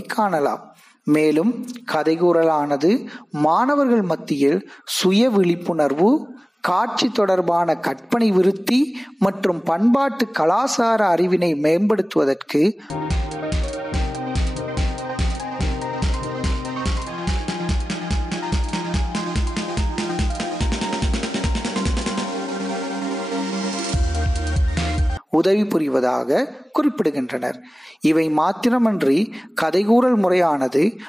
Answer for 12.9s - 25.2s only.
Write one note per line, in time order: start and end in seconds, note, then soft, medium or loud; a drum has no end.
12.90 13.96 D#3 medium
12.90 13.96 C#4 medium
12.90 13.96 F4 medium
12.90 12.92 G4 loud
12.90 13.93 G4 medium
12.90 13.04 A#5 medium
13.01 13.08 D#4 medium
13.01 13.08 A#4 medium
13.01 13.08 C#5 medium
13.01 13.08 F5 medium
13.01 13.08 A#5 medium
13.10 13.29 D#4 medium
13.10 13.29 A#4 medium
13.10 13.29 C#5 medium
13.10 13.29 F5 medium
13.10 13.35 G5 medium
13.10 13.29 C6 medium
13.10 kick medium
13.10 snare medium
13.10 closed hi-hat medium
13.31 13.40 D#4 medium
13.31 13.40 A#4 medium
13.31 13.40 C#5 medium
13.31 13.40 F5 medium
13.31 13.40 G5 loud
13.31 closed hi-hat medium
13.42 13.50 D#4 medium
13.42 13.50 A#4 medium
13.42 13.50 C#5 medium
13.42 13.58 D#5 medium
13.42 13.50 F5 medium
13.42 13.50 G5 loud
13.52 13.71 C#5 medium
13.52 kick medium
13.52 snare medium
13.52 closed hi-hat medium
13.63 13.88 C#5 medium
13.63 closed hi-hat soft
13.68 closed hi-hat medium
13.73 13.82 D#4 loud
13.73 13.82 A#4 medium
13.73 13.82 C#5 medium
13.73 13.82 F5 medium
13.73 13.82 G5 loud
13.73 closed hi-hat medium
13.84 13.92 D#4 medium
13.84 13.92 A#4 medium
13.84 13.92 C#5 medium
13.84 13.92 F5 medium
13.84 13.92 G5 medium
13.92 14.53 C3 medium
13.92 14.54 C4 medium
13.92 14.12 C4 medium
13.92 14.54 D#4 medium
13.92 14.55 A#4 loud
13.92 14.12 D#5 medium
13.92 14.11 G5 loud
13.92 14.12 A#5 medium
13.92 kick medium
13.92 snare medium
13.92 closed hi-hat medium
14.15 14.23 C4 medium
14.15 14.23 C5 medium
14.15 14.23 D#5 medium
14.15 14.23 G5 medium
14.15 14.39 G5 medium
14.15 14.23 A#5 medium
14.15 closed hi-hat medium
14.26 14.34 C4 medium
14.26 14.34 C5 medium
14.26 14.34 D#5 medium
14.26 14.34 G5 medium
14.26 14.34 A#5 medium
14.35 14.54 C4 loud
14.35 14.54 C5 medium
14.35 14.54 D#5 medium
14.35 14.54 G5 medium
14.35 14.54 A#5 loud
14.35 kick loud
14.35 snare medium
14.35 closed hi-hat medium
14.47 closed hi-hat medium
14.55 15.57 C3 medium
14.55 15.58 C4 medium
14.55 14.65 C4 medium
14.55 15.59 D#4 medium
14.55 15.59 A#4 loud
14.55 14.65 C5 medium
14.55 14.65 D#5 medium
14.55 14.65 G5 medium
14.55 14.65 A#5 medium
14.55 closed hi-hat medium
14.68 14.75 C4 medium
14.68 14.75 C5 medium
14.68 14.75 D#5 medium
14.68 14.75 G5 medium
14.68 14.75 C6 medium
14.77 14.96 C4 medium
14.77 14.96 C5 medium
14.77 15.02 G5 medium
14.77 kick medium
14.77 snare medium
14.77 closed hi-hat medium
14.98 15.07 C4 loud
14.98 15.07 C5 medium
14.98 15.07 D#5 medium
14.98 15.07 G5 medium
14.98 15.07 A#5 loud
14.98 closed hi-hat medium
15.09 15.17 C4 medium
15.09 15.17 C5 medium
15.09 15.17 D#5 medium
15.09 15.17 G5 medium
15.09 15.34 G5 medium
15.09 15.17 A#5 loud
15.19 kick loud
15.19 snare medium
15.19 closed hi-hat medium
15.30 closed hi-hat soft
15.35 closed hi-hat medium
15.40 15.48 C4 loud
15.40 15.48 C5 medium
15.40 15.48 D#5 medium
15.40 15.48 G5 medium
15.40 15.57 G#5 medium
15.40 15.48 A#5 loud
15.40 closed hi-hat medium
15.51 15.59 C4 medium
15.51 15.59 C5 medium
15.51 15.59 D#5 medium
15.51 15.59 G5 medium
15.51 15.59 A#5 medium
15.59 16.20 C3 medium
15.59 16.21 C4 medium
15.59 15.79 C4 medium
15.59 16.21 D#4 medium
15.59 15.77 G5 medium
15.59 kick medium
15.59 snare medium
15.59 closed hi-hat medium
15.63 16.22 A#4 loud
15.81 15.90 C4 medium
15.81 15.90 C5 medium
15.81 15.90 D#5 medium
15.81 15.90 G5 medium
15.81 15.90 A#5 loud
15.81 16.06 A#5 medium
15.81 closed hi-hat medium
15.93 16.01 C4 medium
15.93 16.01 C5 medium
15.93 16.01 D#5 medium
15.93 16.01 G5 medium
15.93 16.01 A#5 loud
16.02 16.21 C4 loud
16.02 16.21 C5 medium
16.02 kick loud
16.02 snare medium
16.02 closed hi-hat medium
16.14 16.38 C6 medium
16.14 closed hi-hat medium
16.21 17.04 C3 medium
16.21 17.05 C4 medium
16.21 16.32 C4 medium
16.21 17.06 D#4 medium
16.21 17.06 A#4 loud
16.21 16.32 C5 medium
16.21 16.32 D#5 medium
16.21 16.32 G5 medium
16.21 16.32 A#5 medium
16.21 closed hi-hat medium
16.34 16.42 C4 medium
16.34 16.42 C5 medium
16.34 16.42 D#5 medium
16.34 16.42 G5 medium
16.34 16.42 C6 medium
16.44 16.63 C5 medium
16.44 16.63 A#5 medium
16.44 16.69 C6 medium
16.44 kick loud
16.44 snare medium
16.44 closed hi-hat medium
16.65 16.73 C4 loud
16.65 16.73 C5 medium
16.65 16.73 D#5 medium
16.65 16.73 G5 medium
16.65 16.73 A#5 loud
16.65 closed hi-hat medium
16.76 16.83 C4 medium
16.76 16.83 C5 medium
16.76 16.83 D#5 medium
16.76 16.83 G5 medium
16.76 16.83 A#5 loud
16.76 16.92 C#6 medium
16.86 kick medium
16.86 snare medium
16.86 closed hi-hat medium
16.97 17.21 C6 medium
16.97 closed hi-hat soft
17.02 closed hi-hat medium
17.07 17.15 F3 medium
17.07 17.15 F4 medium
17.07 17.15 D#5 medium
17.07 17.15 G5 medium
17.07 17.15 G#5 loud
17.07 closed hi-hat medium
17.18 17.26 F3 medium
17.18 17.26 F4 medium
17.18 17.26 D#5 medium
17.18 17.26 G5 medium
17.18 17.26 G#5 medium
17.27 17.69 G#4 medium
17.27 17.44 G#5 loud
17.27 kick medium
17.27 snare medium
17.27 closed hi-hat medium
17.27 riser medium
17.38 17.59 D#4 medium
17.48 17.57 F3 medium
17.48 17.57 F4 medium
17.48 18.10 F4 medium
17.48 17.57 D#5 medium
17.48 17.57 G5 medium
17.48 17.57 G#5 medium
17.48 17.73 G#5 medium
17.48 snare medium
17.48 closed hi-hat medium
17.60 17.68 F3 medium
17.60 18.01 D#4 medium
17.60 17.68 F4 medium
17.60 17.68 D#5 medium
17.60 17.68 G5 medium
17.60 17.68 G#5 loud
17.69 17.86 G#4 medium
17.69 kick loud
17.69 snare medium
17.69 closed hi-hat medium
17.80 17.96 G4 medium
17.80 closed hi-hat medium
17.90 17.98 F3 medium
17.90 17.98 F4 medium
17.90 18.31 G#4 medium
17.90 17.98 D#5 medium
17.90 17.98 G5 medium
17.90 17.98 G#5 medium
17.90 snare medium
17.90 closed hi-hat medium
18.01 18.08 F3 medium
18.01 18.22 D#4 medium
18.01 18.08 F4 medium
18.01 18.08 D#5 medium
18.01 18.08 G5 medium
18.01 18.08 G#5 medium
18.11 18.72 F4 loud
18.11 18.35 G#5 medium
18.11 kick loud
18.11 snare medium
18.11 closed hi-hat medium
18.22 18.63 D#4 medium
18.31 18.40 F3 loud
18.31 18.40 F4 medium
18.31 18.49 G#4 medium
18.31 18.40 D#5 medium
18.31 18.40 G5 medium
18.31 18.40 G#5 loud
18.31 snare medium
18.31 closed hi-hat medium
18.42 18.50 F3 medium
18.42 18.50 F4 medium
18.42 18.58 G4 medium
18.42 18.50 D#5 medium
18.42 18.50 G5 medium
18.42 18.50 G#5 loud
18.42 18.67 A#5 medium
18.52 18.71 F3 medium
18.52 18.71 F4 medium
18.52 18.71 D#5 medium
18.52 18.71 G5 medium
18.52 18.71 G#5 loud
18.52 kick loud
18.52 snare medium
18.52 closed hi-hat medium
18.63 18.84 D#4 medium
18.63 closed hi-hat soft
18.69 closed hi-hat medium
18.73 18.82 F3 medium
18.73 19.35 F4 medium
18.73 18.82 F4 medium
18.73 18.82 D#5 medium
18.73 18.82 G5 medium
18.73 18.82 G#5 loud
18.73 18.90 A#5 medium
18.73 snare medium
18.73 closed hi-hat medium
18.84 18.92 F3 medium
18.84 19.26 D#4 medium
18.84 18.92 F4 medium
18.84 18.92 D#5 medium
18.84 18.92 G5 medium
18.84 18.92 G#5 medium
18.94 19.12 F3 medium
18.94 19.12 F4 medium
18.94 19.11 G#4 medium
18.94 19.12 D#5 medium
18.94 19.12 G5 medium
18.94 19.11 G#5 medium
18.94 19.12 G#5 medium
18.94 kick medium
18.94 snare medium
18.94 closed hi-hat medium
19.05 19.21 G4 medium
19.14 19.23 F3 medium
19.14 19.23 F4 medium
19.14 19.56 G#4 medium
19.14 19.23 D#5 medium
19.14 19.23 G5 medium
19.14 19.23 G#5 medium
19.14 19.39 C6 medium
19.14 snare medium
19.14 closed hi-hat medium
19.26 19.34 F3 medium
19.26 19.47 D#4 medium
19.26 19.34 F4 medium
19.26 19.34 D#5 medium
19.26 19.34 G5 medium
19.26 19.34 G#5 medium
19.35 19.54 F3 loud
19.35 19.54 F4 loud
19.35 19.98 F4 loud
19.35 19.54 D#5 medium
19.35 19.54 G#5 loud
19.35 kick loud
19.35 snare medium
19.35 closed hi-hat medium
19.47 19.88 D#4 medium
19.47 19.71 C6 medium
19.47 closed hi-hat medium
19.56 19.65 F3 medium
19.56 19.65 F4 medium
19.56 19.74 G#4 medium
19.56 19.65 D#5 medium
19.56 19.65 G5 medium
19.56 19.65 G#5 medium
19.56 snare medium
19.56 closed hi-hat medium
19.68 19.75 F3 medium
19.68 19.75 F4 medium
19.68 19.83 G4 medium
19.68 19.75 D#5 medium
19.68 19.75 G5 medium
19.68 19.75 G#5 medium
19.77 19.96 F3 medium
19.77 19.96 F4 medium
19.77 20.19 G#4 medium
19.77 19.96 D#5 medium
19.77 20.02 A#5 medium
19.77 kick medium
19.77 snare medium
19.77 closed hi-hat medium
19.88 20.09 D#4 medium
19.98 20.07 F3 loud
19.98 20.71 F4 loud
19.98 20.07 F4 medium
19.98 20.07 D#5 medium
19.98 20.07 G5 medium
19.98 20.07 G#5 loud
19.98 snare medium
19.98 closed hi-hat medium
20.09 20.17 F3 medium
20.09 20.51 D#4 medium
20.09 20.17 F4 medium
20.09 20.17 D#5 medium
20.09 20.25 G5 medium
20.09 20.17 G5 medium
20.09 20.17 G#5 loud
20.19 20.37 F3 medium
20.19 20.37 F4 medium
20.19 20.36 G#4 medium
20.19 20.37 G5 medium
20.19 20.37 G#5 loud
20.19 kick loud
20.19 snare loud
20.19 closed hi-hat medium
20.30 20.46 G4 medium
20.30 20.54 F5 medium
20.30 closed hi-hat soft
20.35 closed hi-hat medium
20.40 20.48 F3 loud
20.40 20.48 F4 medium
20.40 20.67 G#4 medium
20.40 20.48 D#5 medium
20.40 20.48 G5 medium
20.40 20.48 G#5 loud
20.40 snare medium
20.40 closed hi-hat medium
20.51 20.59 F3 medium
20.51 23.22 D#4 medium
20.51 20.59 F4 medium
20.51 20.59 D#5 medium
20.51 20.59 G5 medium
20.51 20.59 G#5 medium
20.61 20.79 G3 medium
20.61 20.79 C#4 medium
20.61 21.23 G4 loud
20.61 20.79 A#4 medium
20.61 20.79 F5 medium
20.61 20.79 G5 medium
20.61 20.77 A#5 medium
20.61 kick medium
20.61 snare medium
20.61 closed hi-hat medium
20.72 21.13 F4 medium
20.72 snare medium
20.81 20.90 G3 medium
20.81 20.90 C#4 medium
20.81 20.90 A#4 medium
20.81 21.02 C#5 medium
20.81 20.90 F5 medium
20.81 20.90 G5 medium
20.81 21.06 A#5 medium
20.81 snare medium
20.81 closed hi-hat medium
20.93 21.01 G3 medium
20.93 21.01 C#4 medium
20.93 21.55 A#4 medium
20.93 21.01 A#4 medium
20.93 21.01 F5 medium
20.93 21.01 G5 loud
20.93 snare medium
21.02 21.21 G3 loud
21.02 21.21 C#4 medium
21.02 21.44 C#5 medium
21.02 21.21 F5 medium
21.02 21.21 G5 loud
21.02 kick loud
21.02 snare medium
21.02 closed hi-hat medium
21.13 21.34 F4 medium
21.13 snare medium
21.13 closed hi-hat medium
21.23 21.32 G3 medium
21.23 21.32 C#4 medium
21.23 21.85 G4 loud
21.23 21.32 A#4 medium
21.23 21.32 F5 medium
21.23 21.32 G5 medium
21.23 snare loud
21.23 closed hi-hat medium
21.34 21.42 G3 medium
21.34 21.42 C#4 medium
21.34 21.76 F4 medium
21.34 21.42 A#4 medium
21.34 21.42 F5 medium
21.34 21.42 A#5 medium
21.34 snare medium
21.44 21.62 G3 medium
21.44 21.62 A#4 medium
21.44 21.64 C#5 medium
21.44 21.69 A#5 medium
21.44 21.62 C6 medium
21.44 kick medium
21.44 snare loud
21.44 closed hi-hat medium
21.55 22.17 A#4 medium
21.55 snare medium
21.65 21.73 G3 loud
21.65 21.73 C#4 medium
21.65 21.73 A#4 medium
21.65 22.06 C#5 medium
21.65 21.73 F5 medium
21.65 21.73 G5 loud
21.65 snare loud
21.65 closed hi-hat medium
21.76 21.83 G3 medium
21.76 21.83 C#4 medium
21.76 21.97 F4 medium
21.76 21.83 A#4 medium
21.76 21.83 F5 medium
21.76 21.83 G5 loud
21.76 22.00 C6 loud
21.76 snare medium
21.85 22.04 G3 medium
21.85 22.04 C#4 medium
21.85 24.21 G4 loud
21.85 22.04 F5 medium
21.85 22.04 G5 loud
21.85 kick loud
21.85 snare loud
21.85 closed hi-hat medium
21.97 24.49 F4 medium
21.97 snare medium
21.97 closed hi-hat medium
22.01 closed hi-hat medium
22.06 22.15 G3 medium
22.06 22.15 C#4 medium
22.06 22.15 A#4 medium
22.06 23.97 C#5 medium
22.06 22.15 F5 medium
22.06 22.15 G5 loud
22.06 22.23 C6 medium
22.06 snare loud
22.06 closed hi-hat medium
22.18 22.26 G3 medium
22.18 22.26 C#4 medium
22.18 24.30 A#4 medium
22.18 22.26 A#4 medium
22.18 22.26 F5 medium
22.18 22.26 G5 medium
22.18 snare medium
22.27 22.46 G3 medium
22.27 22.46 C#4 medium
22.27 22.46 A#4 medium
22.27 22.46 F5 medium
22.27 22.46 G5 medium
22.48 22.57 G3 medium
22.48 22.57 C#4 medium
22.48 22.57 A#4 medium
22.48 22.57 F5 medium
22.48 22.57 G5 medium
22.59 22.68 G3 medium
22.59 22.68 C#4 medium
22.59 22.68 A#4 medium
22.59 22.68 F5 medium
22.59 22.68 G5 medium
22.69 22.87 G3 loud
22.69 22.87 C#4 medium
22.69 22.87 A#4 medium
22.69 22.87 F5 loud
22.69 22.87 G5 loud
22.90 22.98 G3 medium
22.90 22.98 C#4 medium
22.90 22.98 A#4 medium
22.90 22.98 F5 medium
22.90 22.98 G5 medium
23.01 23.08 G3 medium
23.01 23.08 C#4 medium
23.01 23.08 A#4 medium
23.01 23.08 F5 medium
23.01 23.08 A#5 medium
23.10 23.29 G3 medium
23.10 23.29 C#4 medium
23.10 23.29 A#4 medium
23.10 23.29 F5 medium
23.10 23.29 C6 loud
23.10 reverse cymbal medium
23.31 23.50 G3 loud
23.31 23.50 C#4 medium
23.31 23.50 A#4 medium
23.31 23.50 F5 medium
23.31 23.50 A#5 loud
23.52 23.61 G3 loud
23.52 23.61 C#4 medium
23.52 23.61 A#4 medium
23.52 23.61 F5 medium
23.52 23.61 C6 loud
23.63 23.71 G3 loud
23.63 23.71 C#4 medium
23.63 23.71 A#4 medium
23.63 23.71 F5 medium
23.63 23.71 A#5 loud
23.73 23.92 G3 medium
23.73 23.92 C#4 medium
23.73 23.92 A#4 medium
23.73 23.92 F5 medium
23.73 23.92 C6 loud
23.73 closed hi-hat medium
23.79 closed hi-hat medium
23.84 closed hi-hat medium
23.89 closed hi-hat medium
23.93 25.17 D#2 medium
23.93 24.10 F5 loud
23.93 24.12 G6 medium
23.93 kick loud
23.93 closed hi-hat medium
23.93 crash loud
23.93 downlifter medium
24.15 24.23 D#4 medium
24.15 24.23 A#4 medium
24.15 24.23 C#5 medium
24.15 24.39 F5 medium
24.15 24.23 F5 medium
24.15 24.23 G5 loud
24.15 24.23 G6 loud
24.15 closed hi-hat medium
24.26 24.34 G6 medium
24.26 kick medium
24.35 24.54 D#4 loud
24.35 24.54 A#4 medium
24.35 24.54 C#5 loud
24.35 24.54 F5 medium
24.35 24.54 G5 loud
24.35 24.54 G6 loud
24.35 closed hi-hat medium
24.47 closed hi-hat medium
24.56 24.65 F5 medium
24.56 24.65 G6 medium
24.56 kick loud
24.56 closed hi-hat medium
24.68 24.75 D#4 medium
24.68 24.75 A#4 medium
24.68 24.75 C#5 medium
24.68 24.75 F5 medium
24.68 24.75 A#5 medium
24.68 24.75 A#6 medium
24.77 24.96 D#4 medium
24.77 24.96 A#4 medium
24.77 24.96 C#5 medium
24.77 25.02 F5 medium
24.77 24.96 F5 medium
24.77 24.96 C6 medium
24.77 24.96 C7 medium
24.77 snare loud
24.77 closed hi-hat medium
24.98 25.07 A#4 medium
24.98 25.07 C#5 medium
24.98 25.07 G6 loud
24.98 kick loud
24.98 closed hi-hat medium
25.09 25.17 D#4 medium
25.09 25.17 A#4 medium
25.09 25.17 C#5 medium
25.09 25.17 F5 medium
25.09 25.17 G5 loud
25.09 25.17 G5 medium
25.09 25.17 G6 loud